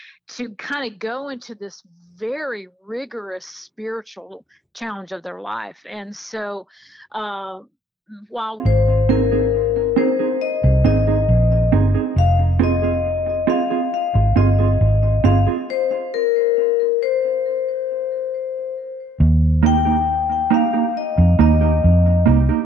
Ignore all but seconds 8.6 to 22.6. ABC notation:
X:1
M:4/4
L:1/16
Q:1/4=68
K:Ebmix
V:1 name="Vibraphone"
c2 B4 c2 e2 e4 z2 | f2 e4 f2 f2 e4 f2 | c2 B4 c8 z2 | z2 g4 f2 e2 e4 z2 |]
V:2 name="Clean electric guitar"
z2 [CEA] [CEA] z2 [CEA] [CEA] z2 [CEA] [CEA] z2 [CEA] [CEA] | z2 [CFA] [CFA] z2 [CFA] [CFA] z2 [CFA] [CFA] z2 [CFA] [CFA] | z16 | z2 [B,EG] [B,EG] z2 [B,EG] [B,EG] z2 [B,EG] [B,EG] z2 [B,EG] [B,EG] |]
V:3 name="Fingered electric bass" clef=bass
A,,,6 z3 C,, A,,,2 B,,,2 G,,, z | F,,,6 z3 A,,, G,,,2 A,,,2 G,,, z | z16 | E,,6 z3 F,, E,,2 F,,2 C,, z |]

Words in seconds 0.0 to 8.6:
to kind of go into this very rigorous spiritual challenge of their life. And so, uh, while